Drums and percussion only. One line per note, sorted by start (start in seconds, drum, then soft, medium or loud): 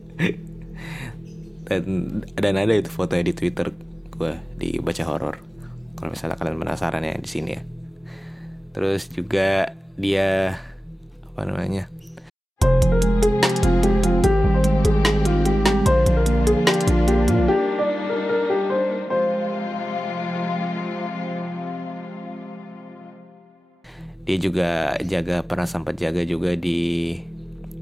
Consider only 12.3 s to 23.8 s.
12.62 closed hi-hat medium
12.82 closed hi-hat medium
13.02 closed hi-hat medium
13.23 closed hi-hat medium
13.43 snare loud
13.43 closed hi-hat soft
13.49 closed hi-hat medium
13.56 closed hi-hat medium
13.63 closed hi-hat medium
13.83 closed hi-hat medium
14.04 closed hi-hat medium
14.24 closed hi-hat medium
14.64 closed hi-hat medium
14.85 closed hi-hat medium
15.05 snare loud
15.05 closed hi-hat medium
15.25 closed hi-hat medium
15.45 closed hi-hat medium
15.66 snare loud
15.66 closed hi-hat medium
15.86 closed hi-hat medium
16.06 closed hi-hat medium
16.26 closed hi-hat medium
16.47 closed hi-hat medium
16.67 snare loud
16.67 closed hi-hat soft
16.74 closed hi-hat medium
16.81 closed hi-hat medium
16.88 closed hi-hat medium
17.08 closed hi-hat medium
17.28 closed hi-hat medium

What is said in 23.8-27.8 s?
dia juga jaga pernah sempat jaga juga di